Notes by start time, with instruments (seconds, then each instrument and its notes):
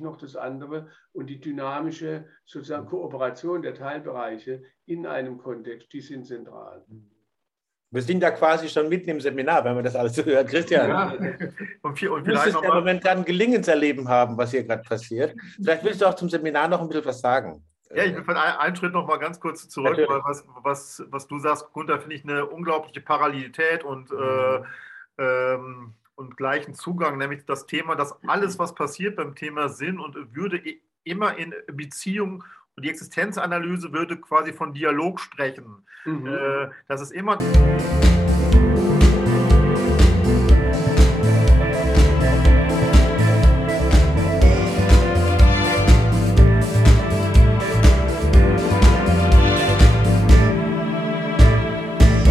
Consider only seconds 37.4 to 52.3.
Already playing: picked electric bass C3, string section D3 F3 A3 C4, tine electric piano F3 C4 D4 E4 A4
37.40 clean electric guitar C4 F4 A4
37.53 picked electric bass D3, muted clean electric guitar stroke, kick, closed hi-hat
37.64 clean electric guitar C4 F4 A4
37.77 clean electric guitar C4 F4 B4, open hi-hat
37.89 picked electric bass D2, muted clean electric guitar stroke
38.03 picked electric bass F2, kick, snare, clap, closed hi-hat
38.16 muted clean electric guitar stroke
38.28 picked electric bass C#2, tine electric piano F3 C4 D4 A4, clean electric guitar C4 F4 A4, open hi-hat
38.40 clean electric guitar C4 F4 B4
38.51 picked electric bass D2, string section F3 B3 G4, tine electric piano G3 B3 F4 A4, clean electric guitar B3 F4 A4, kick, closed hi-hat
38.76 tine electric piano G3 B3 F4 G#4, muted clean electric guitar stroke, open hi-hat
38.83 tine electric piano A4
38.89 picked electric bass D3, clean electric guitar B3 F4 A4
39.01 muted clean electric guitar stroke, kick, snare, clap, closed hi-hat
39.26 picked electric bass B2, clean electric guitar B3 F4 A4, open hi-hat
39.39 clean electric guitar B3 F4 A4
39.50 picked electric bass D3, muted clean electric guitar stroke, kick, closed hi-hat
39.63 clean electric guitar B3 F4 A4
39.75 clean electric guitar B3 F4 B4, open hi-hat
39.88 picked electric bass D2, muted clean electric guitar stroke
40.00 picked electric bass F2, muted clean electric guitar stroke, kick, snare, clap, closed hi-hat
40.13 muted clean electric guitar stroke
40.24 picked electric bass B1, tine electric piano G3 B3 F4 A4, clean electric guitar B3 F4 A4, open hi-hat
40.38 clean electric guitar B3 F4 B4
40.49 picked electric bass C2, string section D3 C4 E4, tine electric piano E3 C4 D4 A4, clean electric guitar E4 A4 D5, kick, closed hi-hat
40.73 tine electric piano D3 C4 D4 A4, muted clean electric guitar stroke, open hi-hat
40.79 tine electric piano E3
40.86 picked electric bass C3, clean electric guitar E4 A4 D5
40.98 muted clean electric guitar stroke, kick, snare, clap, closed hi-hat
41.12 muted clean electric guitar stroke
41.23 picked electric bass A2, clean electric guitar E4 A4, open hi-hat
41.27 clean electric guitar D5
41.37 clean electric guitar E4 A4 D5
41.47 picked electric bass C3, muted clean electric guitar stroke, kick, closed hi-hat
41.60 clean electric guitar E4 A4 D5
41.73 clean electric guitar E4 A4 E5, open hi-hat
41.84 picked electric bass C2, muted clean electric guitar stroke
41.96 picked electric bass D2, muted clean electric guitar stroke, kick, snare, clap, closed hi-hat
42.10 muted clean electric guitar stroke
42.19 picked electric bass B1, tine electric piano E3 C4 D4 A4, clean electric guitar E4 A4 D5, open hi-hat
42.34 muted clean electric guitar stroke
42.44 picked electric bass C2, tine electric piano E3 C4 D4 A4, clean electric guitar E4 A4 D5, kick, closed hi-hat
42.69 tine electric piano E3 C4 D4 A4, muted clean electric guitar stroke, open hi-hat
42.82 picked electric bass C3, clean electric guitar E4 A4 D5
42.93 muted clean electric guitar stroke, kick, snare, clap, closed hi-hat
43.07 muted clean electric guitar stroke
43.18 picked electric bass A2, clean electric guitar E4 A4 D5, open hi-hat
43.31 clean electric guitar E4 A4 D5
43.43 picked electric bass C3, muted clean electric guitar stroke, kick, closed hi-hat
43.55 muted clean electric guitar stroke
43.67 clean electric guitar E4 A4 E5, open hi-hat
43.79 picked electric bass C2, clean electric guitar E4 A4 D5
43.91 picked electric bass D2, muted clean electric guitar stroke, kick, snare, clap, closed hi-hat
44.03 muted clean electric guitar stroke
44.15 picked electric bass F#1, tine electric piano E3 C4 D4 A4, clean electric guitar E4 A4 D5, open hi-hat
44.28 clean electric guitar E4 A4 E5
44.41 picked electric bass G1, string section D3 G3 B3 F4, tine electric piano F3 B3 D4 G4, clean electric guitar F4 B4 D5, kick, crash
44.65 string section A3 A4, muted clean electric guitar stroke, open hi-hat
44.77 picked electric bass G2, string section B3 B4, clean electric guitar F4 B4 D5, closed hi-hat
44.90 kick, snare, clap, closed hi-hat
45.02 string section C4 C5, clean electric guitar F4 B4 D5
45.15 picked electric bass F2, muted clean electric guitar stroke, open hi-hat
45.26 string section D4 D5, muted clean electric guitar stroke, closed hi-hat
45.39 picked electric bass G2, string section D4 D5, kick, closed hi-hat
45.52 muted clean electric guitar stroke
45.64 clean electric guitar F4 B4 D5, open hi-hat
45.76 picked electric bass G1, muted clean electric guitar stroke, closed hi-hat
45.88 picked electric bass A1, kick, snare, clap, closed hi-hat
46.03 muted clean electric guitar stroke
46.11 picked electric bass G#1, tine electric piano F3 B3 D4 E4, open hi-hat
46.26 muted clean electric guitar stroke, closed hi-hat
46.37 picked electric bass A1, tine electric piano E3 A3 D4 G4, string section A3 E4, clean electric guitar G4 A4 D5, kick, closed hi-hat
46.61 muted clean electric guitar stroke, open hi-hat
46.74 picked electric bass A2, clean electric guitar G4 A4 D5, closed hi-hat
46.85 muted clean electric guitar stroke, kick, snare, clap, closed hi-hat
46.99 clean electric guitar G4 A4 D5
47.10 picked electric bass G2, muted clean electric guitar stroke, open hi-hat
47.23 muted clean electric guitar stroke, closed hi-hat
47.34 picked electric bass A2, kick, closed hi-hat
47.47 muted clean electric guitar stroke
47.60 clean electric guitar G4 A4 D5, tine electric piano E5, open hi-hat
47.72 picked electric bass A1, muted clean electric guitar stroke, closed hi-hat
47.84 tine electric piano E4 B4 D5, muted clean electric guitar stroke, kick, snare, clap, closed hi-hat
47.97 picked electric bass C2, muted clean electric guitar stroke
48.08 tine electric piano E4 A4 B4, open hi-hat
48.21 picked electric bass D2, muted clean electric guitar stroke, closed hi-hat
48.33 picked electric bass G1, tine electric piano F3 A3 D4 G4, string section B3 F4, clean electric guitar F4 B4 D5, kick, closed hi-hat
48.40 tine electric piano B3
48.58 string section A3 A4, muted clean electric guitar stroke, open hi-hat
48.69 picked electric bass G2, string section B3 B4, clean electric guitar F4 B4 D5, closed hi-hat
48.82 muted clean electric guitar stroke, kick, snare, clap, closed hi-hat
48.93 string section C4 C5, clean electric guitar F4 B4 D5
49.06 picked electric bass F2, muted clean electric guitar stroke, open hi-hat
49.18 string section D4 D5, muted clean electric guitar stroke, closed hi-hat
49.31 picked electric bass G2, string section D4 D5, kick, closed hi-hat
49.45 muted clean electric guitar stroke
49.56 clean electric guitar F4 B4 D5, open hi-hat
49.68 picked electric bass G1, muted clean electric guitar stroke, closed hi-hat
49.80 picked electric bass A1, muted clean electric guitar stroke, kick, snare, clap, closed hi-hat
49.96 muted clean electric guitar stroke
50.04 picked electric bass G#1, tine electric piano F3 B3 D4 A4, open hi-hat
50.17 muted clean electric guitar stroke, closed hi-hat
50.28 picked electric bass A1, tine electric piano E3 A3 D4, string section A3 E4, clean electric guitar G4, kick, snare, crash
50.32 tine electric piano G4, clean electric guitar A4 D5
51.39 picked electric bass A1, clean electric guitar G4 A4 D5, kick, snare
52.00 picked electric bass A1, tine electric piano E3 A3 D4 A4, clean electric guitar G4 A4 D5, kick, snare, crash
52.25 picked electric bass C2, string section C3 E3 D4 E4 B4 E5, tine electric piano G3 C4 D4 E4 B4, clean electric guitar E4 B4 D5, kick, crash